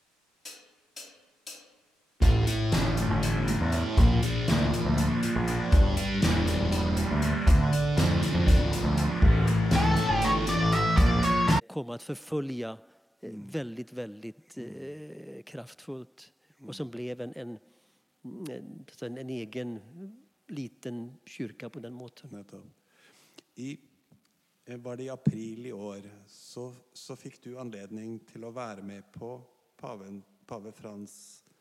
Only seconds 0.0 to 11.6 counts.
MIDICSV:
0, 0, Header, 1, 5, 480
1, 0, Start_track
1, 0, Tempo, 500835
1, 445, Time_signature, 7, 3, 24, 8
1, 11121, End_track
2, 0, Start_track
2, 0, Title_t, "Lead electric guitar"
2, 0, Program_c, 0, 29
2, 9350, Note_on_c, 0, 69, 74
2, 9819, Note_on_c, 0, 73, 77
2, 9831, Note_off_c, 0, 69, 0
2, 9882, Note_off_c, 0, 73, 0
2, 10053, Note_on_c, 0, 74, 76
2, 10281, Note_on_c, 0, 76, 92
2, 10295, Note_off_c, 0, 74, 0
2, 10506, Note_on_c, 0, 74, 85
2, 10530, Note_off_c, 0, 76, 0
2, 10762, Note_off_c, 0, 74, 0
2, 10771, Note_on_c, 0, 73, 77
2, 10997, Note_on_c, 0, 70, 74
2, 11014, Note_off_c, 0, 73, 0
2, 11121, Note_off_c, 0, 70, 0
2, 11121, End_track
3, 0, Start_track
3, 0, Title_t, "Distorted electric guitar"
3, 0, Program_c, 1, 30
3, 2118, Note_on_c, 1, 45, 65
3, 2366, Note_on_c, 1, 64, 63
3, 2614, Note_on_c, 1, 61, 56
3, 2866, Note_on_c, 1, 57, 62
3, 3088, Note_off_c, 1, 64, 0
3, 3099, Note_on_c, 1, 64, 65
3, 3326, Note_off_c, 1, 45, 0
3, 3338, Note_off_c, 1, 57, 0
3, 3349, Note_on_c, 1, 57, 68
3, 3569, Note_off_c, 1, 64, 0
3, 3581, Note_on_c, 1, 64, 69
3, 3812, Note_on_c, 1, 46, 71
3, 3813, Note_off_c, 1, 61, 0
3, 3816, Note_off_c, 1, 64, 0
3, 3820, Note_off_c, 1, 57, 0
3, 4056, Note_on_c, 1, 62, 66
3, 4301, Note_on_c, 1, 58, 66
3, 4542, Note_on_c, 1, 53, 58
3, 4784, Note_off_c, 1, 62, 0
3, 4788, Note_on_c, 1, 62, 72
3, 5011, Note_off_c, 1, 46, 0
3, 5013, Note_off_c, 1, 53, 0
3, 5025, Note_on_c, 1, 53, 70
3, 5255, Note_off_c, 1, 62, 0
3, 5259, Note_on_c, 1, 62, 65
3, 5494, Note_on_c, 1, 43, 65
3, 5495, Note_off_c, 1, 58, 0
3, 5497, Note_off_c, 1, 53, 0
3, 5716, Note_off_c, 1, 62, 0
3, 5720, Note_on_c, 1, 62, 66
3, 5950, Note_on_c, 1, 58, 63
3, 6211, Note_on_c, 1, 55, 57
3, 6424, Note_off_c, 1, 62, 0
3, 6435, Note_on_c, 1, 62, 72
3, 6679, Note_off_c, 1, 55, 0
3, 6690, Note_off_c, 1, 43, 0
3, 6691, Note_on_c, 1, 55, 67
3, 6927, Note_off_c, 1, 62, 0
3, 6938, Note_on_c, 1, 62, 72
3, 7158, Note_off_c, 1, 58, 0
3, 7167, Note_on_c, 1, 50, 73
3, 7168, Note_off_c, 1, 55, 0
3, 7173, Note_off_c, 1, 62, 0
3, 7395, Note_on_c, 1, 62, 61
3, 7629, Note_on_c, 1, 57, 63
3, 7876, Note_on_c, 1, 53, 58
3, 8102, Note_off_c, 1, 62, 0
3, 8113, Note_on_c, 1, 62, 73
3, 8365, Note_off_c, 1, 50, 0
3, 8367, Note_off_c, 1, 53, 0
3, 8379, Note_on_c, 1, 53, 58
3, 8600, Note_off_c, 1, 62, 0
3, 8612, Note_on_c, 1, 62, 70
3, 8836, Note_off_c, 1, 57, 0
3, 8836, Note_on_c, 1, 45, 81
3, 8848, Note_off_c, 1, 53, 0
3, 8848, Note_off_c, 1, 62, 0
3, 8852, Note_on_c, 1, 52, 85
3, 8859, Note_on_c, 1, 57, 95
3, 9065, Note_off_c, 1, 57, 0
3, 9076, Note_on_c, 1, 57, 57
3, 9093, Note_off_c, 1, 52, 0
3, 9105, Note_on_c, 1, 52, 56
3, 9307, Note_off_c, 1, 45, 0
3, 9316, Note_off_c, 1, 52, 0
3, 9318, Note_on_c, 1, 45, 80
3, 9328, Note_on_c, 1, 52, 84
3, 9333, Note_off_c, 1, 57, 0
3, 9345, Note_on_c, 1, 57, 80
3, 9543, Note_off_c, 1, 57, 0
3, 9554, Note_on_c, 1, 57, 61
3, 9573, Note_off_c, 1, 52, 0
3, 9585, Note_on_c, 1, 52, 47
3, 9801, Note_off_c, 1, 45, 0
3, 10030, Note_off_c, 1, 57, 0
3, 10041, Note_on_c, 1, 57, 59
3, 10054, Note_off_c, 1, 52, 0
3, 10066, Note_on_c, 1, 52, 58
3, 10281, Note_on_c, 1, 45, 75
3, 10285, Note_off_c, 1, 52, 0
3, 10296, Note_on_c, 1, 52, 70
3, 10298, Note_off_c, 1, 57, 0
3, 10309, Note_on_c, 1, 57, 67
3, 10508, Note_off_c, 1, 45, 0
3, 10516, Note_off_c, 1, 52, 0
3, 10522, Note_off_c, 1, 57, 0
3, 10529, Note_on_c, 1, 46, 77
3, 10542, Note_on_c, 1, 53, 87
3, 10556, Note_on_c, 1, 58, 98
3, 10768, Note_off_c, 1, 58, 0
3, 10772, Note_on_c, 1, 58, 58
3, 10786, Note_off_c, 1, 53, 0
3, 10798, Note_on_c, 1, 53, 57
3, 10980, Note_off_c, 1, 46, 0
3, 10991, Note_on_c, 1, 46, 85
3, 10992, Note_off_c, 1, 53, 0
3, 11004, Note_on_c, 1, 53, 81
3, 11010, Note_off_c, 1, 58, 0
3, 11013, Note_on_c, 1, 58, 84
3, 11121, Note_off_c, 1, 46, 0
3, 11121, Note_off_c, 1, 53, 0
3, 11121, Note_off_c, 1, 58, 0
3, 11121, End_track
4, 0, Start_track
4, 0, Title_t, "Picked electric bass"
4, 0, Program_c, 2, 34
4, 2128, Note_on_c, 2, 33, 72
4, 2336, Note_off_c, 2, 33, 0
4, 2607, Note_on_c, 2, 31, 86
4, 2920, Note_off_c, 2, 31, 0
4, 2975, Note_on_c, 2, 31, 91
4, 3388, Note_off_c, 2, 31, 0
4, 3459, Note_on_c, 2, 40, 82
4, 3663, Note_off_c, 2, 40, 0
4, 3810, Note_on_c, 2, 34, 92
4, 4018, Note_off_c, 2, 34, 0
4, 4297, Note_on_c, 2, 38, 82
4, 4502, Note_off_c, 2, 38, 0
4, 4652, Note_on_c, 2, 38, 77
4, 4859, Note_off_c, 2, 38, 0
4, 5136, Note_on_c, 2, 34, 79
4, 5341, Note_off_c, 2, 34, 0
4, 5488, Note_on_c, 2, 31, 77
4, 5696, Note_off_c, 2, 31, 0
4, 5971, Note_on_c, 2, 28, 78
4, 6281, Note_off_c, 2, 28, 0
4, 6331, Note_on_c, 2, 28, 80
4, 6744, Note_off_c, 2, 28, 0
4, 6818, Note_on_c, 2, 38, 69
4, 7021, Note_off_c, 2, 38, 0
4, 7158, Note_on_c, 2, 38, 91
4, 7369, Note_off_c, 2, 38, 0
4, 7641, Note_on_c, 2, 41, 84
4, 7850, Note_off_c, 2, 41, 0
4, 7996, Note_on_c, 2, 41, 79
4, 8207, Note_off_c, 2, 41, 0
4, 8471, Note_on_c, 2, 38, 73
4, 8684, Note_off_c, 2, 38, 0
4, 8844, Note_on_c, 2, 33, 81
4, 9052, Note_off_c, 2, 33, 0
4, 9315, Note_on_c, 2, 37, 82
4, 9526, Note_off_c, 2, 37, 0
4, 9671, Note_on_c, 2, 31, 69
4, 10091, Note_off_c, 2, 31, 0
4, 10172, Note_on_c, 2, 33, 69
4, 10376, Note_off_c, 2, 33, 0
4, 10513, Note_on_c, 2, 34, 81
4, 10725, Note_off_c, 2, 34, 0
4, 11006, Note_on_c, 2, 38, 77
4, 11121, Note_off_c, 2, 38, 0
4, 11121, End_track
5, 0, Start_track
5, 0, Title_t, "Drums"
5, 434, Note_on_c, 9, 42, 52
5, 530, Note_off_c, 9, 42, 0
5, 924, Note_on_c, 9, 42, 52
5, 1020, Note_off_c, 9, 42, 0
5, 1406, Note_on_c, 9, 42, 54
5, 1502, Note_off_c, 9, 42, 0
5, 2126, Note_on_c, 9, 36, 95
5, 2128, Note_on_c, 9, 42, 74
5, 2222, Note_off_c, 9, 36, 0
5, 2224, Note_off_c, 9, 42, 0
5, 2367, Note_on_c, 9, 42, 61
5, 2463, Note_off_c, 9, 42, 0
5, 2608, Note_on_c, 9, 42, 75
5, 2611, Note_on_c, 9, 38, 106
5, 2704, Note_off_c, 9, 42, 0
5, 2707, Note_off_c, 9, 38, 0
5, 2849, Note_on_c, 9, 42, 47
5, 2944, Note_off_c, 9, 42, 0
5, 3094, Note_on_c, 9, 42, 81
5, 3190, Note_off_c, 9, 42, 0
5, 3332, Note_on_c, 9, 42, 58
5, 3428, Note_off_c, 9, 42, 0
5, 3567, Note_on_c, 9, 42, 47
5, 3663, Note_off_c, 9, 42, 0
5, 3809, Note_on_c, 9, 36, 98
5, 3809, Note_on_c, 9, 42, 72
5, 3905, Note_off_c, 9, 36, 0
5, 3905, Note_off_c, 9, 42, 0
5, 4050, Note_on_c, 9, 42, 62
5, 4146, Note_off_c, 9, 42, 0
5, 4292, Note_on_c, 9, 42, 71
5, 4295, Note_on_c, 9, 38, 94
5, 4388, Note_off_c, 9, 42, 0
5, 4391, Note_off_c, 9, 38, 0
5, 4538, Note_on_c, 9, 42, 42
5, 4634, Note_off_c, 9, 42, 0
5, 4771, Note_on_c, 9, 42, 62
5, 4867, Note_off_c, 9, 42, 0
5, 5010, Note_on_c, 9, 42, 52
5, 5105, Note_off_c, 9, 42, 0
5, 5248, Note_on_c, 9, 42, 50
5, 5344, Note_off_c, 9, 42, 0
5, 5484, Note_on_c, 9, 42, 78
5, 5487, Note_on_c, 9, 36, 108
5, 5580, Note_off_c, 9, 42, 0
5, 5583, Note_off_c, 9, 36, 0
5, 5721, Note_on_c, 9, 42, 59
5, 5817, Note_off_c, 9, 42, 0
5, 5964, Note_on_c, 9, 42, 77
5, 5967, Note_on_c, 9, 38, 106
5, 6060, Note_off_c, 9, 42, 0
5, 6063, Note_off_c, 9, 38, 0
5, 6204, Note_on_c, 9, 42, 51
5, 6300, Note_off_c, 9, 42, 0
5, 6442, Note_on_c, 9, 42, 73
5, 6538, Note_off_c, 9, 42, 0
5, 6678, Note_on_c, 9, 42, 60
5, 6774, Note_off_c, 9, 42, 0
5, 6920, Note_on_c, 9, 42, 53
5, 7016, Note_off_c, 9, 42, 0
5, 7161, Note_on_c, 9, 36, 101
5, 7163, Note_on_c, 9, 42, 90
5, 7257, Note_off_c, 9, 36, 0
5, 7259, Note_off_c, 9, 42, 0
5, 7407, Note_on_c, 9, 42, 68
5, 7502, Note_off_c, 9, 42, 0
5, 7643, Note_on_c, 9, 42, 77
5, 7646, Note_on_c, 9, 38, 106
5, 7739, Note_off_c, 9, 42, 0
5, 7742, Note_off_c, 9, 38, 0
5, 7883, Note_on_c, 9, 42, 51
5, 7979, Note_off_c, 9, 42, 0
5, 8123, Note_on_c, 9, 36, 93
5, 8127, Note_on_c, 9, 42, 82
5, 8218, Note_off_c, 9, 36, 0
5, 8223, Note_off_c, 9, 42, 0
5, 8367, Note_on_c, 9, 42, 59
5, 8463, Note_off_c, 9, 42, 0
5, 8601, Note_on_c, 9, 42, 55
5, 8697, Note_off_c, 9, 42, 0
5, 8839, Note_on_c, 9, 36, 104
5, 8841, Note_on_c, 9, 49, 86
5, 8935, Note_off_c, 9, 36, 0
5, 8937, Note_off_c, 9, 49, 0
5, 9080, Note_on_c, 9, 42, 52
5, 9176, Note_off_c, 9, 42, 0
5, 9307, Note_on_c, 9, 42, 71
5, 9309, Note_on_c, 9, 38, 108
5, 9402, Note_off_c, 9, 42, 0
5, 9405, Note_off_c, 9, 38, 0
5, 9549, Note_on_c, 9, 42, 52
5, 9645, Note_off_c, 9, 42, 0
5, 9792, Note_on_c, 9, 42, 69
5, 9888, Note_off_c, 9, 42, 0
5, 10033, Note_on_c, 9, 42, 62
5, 10129, Note_off_c, 9, 42, 0
5, 10277, Note_on_c, 9, 42, 48
5, 10373, Note_off_c, 9, 42, 0
5, 10518, Note_on_c, 9, 42, 86
5, 10519, Note_on_c, 9, 36, 104
5, 10614, Note_off_c, 9, 42, 0
5, 10615, Note_off_c, 9, 36, 0
5, 10761, Note_on_c, 9, 42, 70
5, 10857, Note_off_c, 9, 42, 0
5, 11005, Note_on_c, 9, 42, 77
5, 11008, Note_on_c, 9, 38, 108
5, 11101, Note_off_c, 9, 42, 0
5, 11103, Note_off_c, 9, 38, 0
5, 11121, End_track
0, 0, End_of_file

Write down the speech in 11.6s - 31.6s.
kom att förfölja eh, väldigt, väldigt eh, kraftfullt och som blev en, en, en, en, en egen liten kyrka på den måten. I, Eh, var det i april i år så, så fikk du anledning til å være med på paven, pave Frans